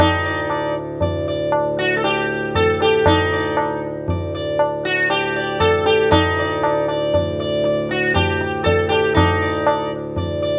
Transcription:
0.00 D2 A2 D#4
0.25 D5
0.50 D5, tabla na
1.01 D5, tabla tin, tabla ge
1.28 D5
1.52 tabla na
1.79 F#4
1.97 A4
2.04 G4, tabla na
2.55 A4, tabla tin, tabla ge
2.81 G4, tabla na
3.06 D#4, tabla na, tabla ge
3.32 D5
3.57 tabla na
4.08 D5, tabla tin, tabla ge
4.35 D5
4.59 tabla na
4.85 F#4
5.10 G4, tabla na
5.36 D5
5.60 A4, tabla na, tabla ge
5.86 G4, tabla te
6.11 D2 A2 D#4, tabla na, tabla ge
6.39 D5
6.63 D5, tabla na
6.88 D5, tabla na
7.14 D5, tabla tin, tabla ge
7.40 D5
7.64 D5, tabla te
7.89 F#4, tabla te
8.14 G4, tabla na, tabla ge
8.41 tabla te
8.64 A4, tabla tin, tabla ge
8.89 G4, tabla na
9.14 D#4, tabla na, tabla ge
9.42 D5
9.67 D5, tabla na
10.16 D5, tabla tin, tabla ge
10.42 D5

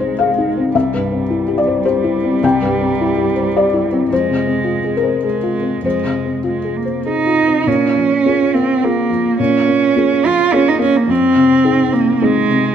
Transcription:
Already playing: C2 C3 G#3 C4 D#4 G#4 D#5
0.00 C5
0.19 G#4 F5
0.38 D#4
0.57 C4
0.74 C2 G3 E5
0.94 G2
1.12 C4
1.30 E4
1.48 G4
1.58 D5
1.67 C5
1.85 G4 C5
2.04 E4
2.23 C4
2.43 C2 G5
2.62 G2
2.81 C4
3.01 E4
3.17 G4
3.36 C5
3.56 G4 D5
3.73 E4
3.92 C4
4.10 F2 G#3 C5
4.30 C3
4.47 C4
4.64 F4
4.84 G#4
4.97 A#4
5.03 C5
5.24 G#3 G#4
5.43 F4
5.63 C4
5.82 F2 G#3 C5
6.04 C3
6.25 C4
6.44 G#3 F4
6.65 G#4
6.77 A#3
6.85 C5
7.06 D#4 G#4
7.26 F4
7.47 C4
7.67 A#2 C#4
7.96 F3
8.26 A#3 F4 G#4
8.54 A#3 C4
8.84 A#3 F4 G#4
9.10 F3
9.40 A#2 C#4
9.68 A#3
9.96 A#3 F4 G#4
10.24 F3 F4
10.52 A#3 C#4 F4 G#4
10.69 D#4
10.79 A#3 C#4
10.97 A#3
11.07 F2 C4
11.36 C3
11.64 C4 D#4 G#4
11.92 A#3 C4
12.21 G#3 C4 D#4 G#4
12.50 C3

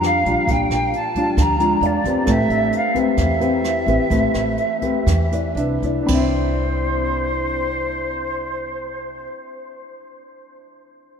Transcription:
Already playing: F2 F3 G3 D4 F4 G4 A#4 F5
0.03 F5, cross-stick, closed hi-hat
0.25 A#1 G3 D4 F4, kick, closed hi-hat
0.47 A#1 A#2 G3 D4 F4 G5, kick, closed hi-hat
0.70 A#1, cross-stick, closed hi-hat
0.93 A5, closed hi-hat
1.15 G3 D4 F4, kick, closed hi-hat
1.37 D2 F3, kick, cross-stick, closed hi-hat
1.41 A#5
1.60 G#3 D4 F4, closed hi-hat
1.81 E2 D5 F5, closed hi-hat
1.86 D5
2.04 E2 C4 G4 B4, kick, closed hi-hat
2.25 A1 A3 C4 A4 B4, kick, cross-stick, closed hi-hat
2.30 E5 G5
2.49 A1, closed hi-hat
2.72 closed hi-hat
2.77 F5
2.94 C4 G4 B4, kick, closed hi-hat
2.99 E5
3.17 E2 E3, kick, cross-stick, closed hi-hat
3.40 C4 G4 B4, closed hi-hat
3.64 cross-stick, closed hi-hat
3.86 A1 C4 G4 B4, kick, closed hi-hat
4.10 A1 A3 C4 G4 B4, kick, closed hi-hat
4.34 A1, cross-stick, closed hi-hat
4.58 closed hi-hat
4.81 C4 G4 B4, kick, closed hi-hat
5.06 E2 E3, kick, cross-stick, closed hi-hat
5.31 E4 B4 D5, closed hi-hat
5.55 C2 D4 B4, closed hi-hat
5.59 E5
5.82 C2 E4 D5, kick, closed hi-hat
6.03 C4 D4 B5
6.08 C2 E4 C5, kick, crash
6.15 E5
6.20 D5

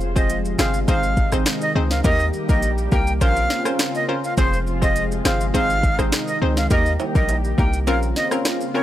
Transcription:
Already playing: F1 C3 F3 G#3 C4 F4 G#4 C5
0.01 maracas
0.16 C4 F4 G#4 C5 D#5, kick, maracas
0.30 closed hi-hat, maracas
0.45 maracas
0.59 G1 C4 F4 G#4 C5 F5, cross-stick, snare, maracas
0.74 maracas
0.88 G#1 D#3 C4 D#4 G#4 C5 F5, kick, closed hi-hat, maracas
1.03 maracas
1.17 kick, maracas
1.32 G#1 C4 D#4 G#4 C5, cross-stick, maracas
1.46 cross-stick, snare, closed hi-hat, maracas
1.61 D#5, maracas
1.75 C#2 C4 D#4 G#4 C5
1.91 F5, snare, maracas
2.04 D#2 G3 A#3 D#4 G4 A#4 D#5, kick, closed hi-hat, maracas
2.20 maracas
2.33 maracas
2.49 A#1 A#3 D#4 G4 A#4 D#5, kick, maracas
2.62 closed hi-hat, maracas
2.78 maracas
2.92 C2 A#3 D#4 G4 A#4 G5, kick, maracas
3.07 maracas
3.21 A#1 C#3 C4 C#4 F4 A#4 C5 F5, kick, closed hi-hat, maracas
3.36 maracas
3.50 snare, maracas
3.65 C#4 F4 A#4 C5, cross-stick, maracas
3.79 cross-stick, snare, closed hi-hat, maracas
3.95 D#5, maracas
4.09 C#4 F4 A#4 C5
4.24 F5, maracas
4.37 F1 C3 F3 G#3 C4 F4 G#4 C5, kick, closed hi-hat, maracas
4.53 maracas
4.67 maracas
4.82 C4 F4 G#4 C5 D#5, kick, maracas
4.96 closed hi-hat, maracas
5.12 maracas
5.25 G1 C4 F4 G#4 C5 F5, cross-stick, snare, maracas
5.41 maracas
5.54 G#1 D#3 C4 D#4 G#4 C5 F5, kick, closed hi-hat, maracas
5.70 maracas
5.83 kick, maracas
5.99 G#1 C4 D#4 G#4 C5, cross-stick, maracas
6.12 cross-stick, snare, closed hi-hat, maracas
6.28 D#5, maracas
6.42 C#2 C4 D#4 G#4 C5
6.57 F5, snare, maracas
6.70 D#2 G3 A#3 D#4 G4 A#4 D#5, kick, closed hi-hat, maracas
6.86 maracas
7.00 high timbale, maracas
7.15 A#1 A#3 D#4 G4 A#4 D#5, kick, maracas
7.29 closed hi-hat, high timbale, maracas
7.44 maracas
7.58 C2 A#3 D#4 G4 A#4 G5, kick, maracas
7.73 maracas
7.87 A#1 C#3 A#3 C4 C#4 F4 A#4 F5, closed hi-hat, maracas
8.03 maracas
8.16 D#5, snare, maracas
8.31 C4 C#4 F4 A#4, cross-stick, maracas
8.45 cross-stick, snare, closed hi-hat, maracas
8.61 maracas
8.74 C4 C#4 F4 A#4 C#5

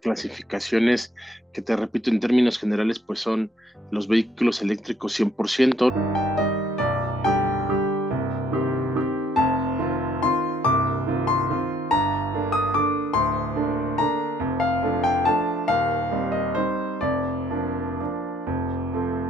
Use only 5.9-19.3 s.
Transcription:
Already playing: G1 G2 A5
5.95 D#3 G3 D#4
6.15 G5
6.37 D#3 G3 D#4 D#5
6.78 B0 B1 D5
7.24 D3 G3 G4 G5
7.69 D3 G3 G4
8.11 C1 C2
8.52 D#3 C4 G4
8.95 D#3 C4 G4
9.36 F1 F2 A5
9.79 D#3 C4 F4
10.23 D#3 C4 F4 C6
10.64 C1 C2 D6
11.07 D#3 C4 F4
11.27 C6
11.50 D#3 C4 F4
11.91 G1 G2 A#5
12.34 D3 A#3 D4
12.52 D#6
12.74 D3 A#3 D4 D6
13.13 D1 D2 C6
13.56 D3 A#3 D4
13.98 D3 A#3 D4 A#5
14.40 F1 F2
14.60 F5
14.82 F3 A3 D4
15.04 G5
15.25 F3 A3 D4 A5
15.68 D#1 D#2 F5
16.11 G3 C4 D#4
16.32 D#5
16.55 G3 C4 D#4 C5
17.01 F1 F2 D5
17.50 F3 A#3 D4
18.00 F3 A#3 D4
18.47 F1 F2
18.93 F3 A3 C4

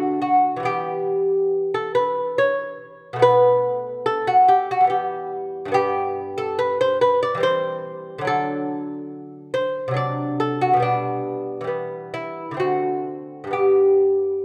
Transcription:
Already playing: D3 A3 D4 F#4
0.22 F#4
0.56 E3 G3
0.63 B3 G4
1.74 A4
1.95 B4
2.38 C#5
3.13 B2 A3
3.19 B3 B4
4.06 A4
4.27 F#4
4.48 G4
4.71 F#4
4.81 E2 G3
4.87 B3 G4
5.65 G2 G3
5.72 B3 G4
6.38 A4
6.59 B4
6.81 C5
7.01 B4
7.23 D5
7.35 E3 G3
7.40 C4 C5
8.18 D3 F#3
8.25 D4 A4
9.54 C5
9.88 C3 F#3
9.94 D4 D5
10.40 A4
10.61 F#4
10.73 B2 G3
10.80 B3 D4
11.61 E3 G3
11.67 B3
12.14 E4
12.51 D3 A3
12.57 C4 F#4
13.44 G2 G3
13.51 B3 G4

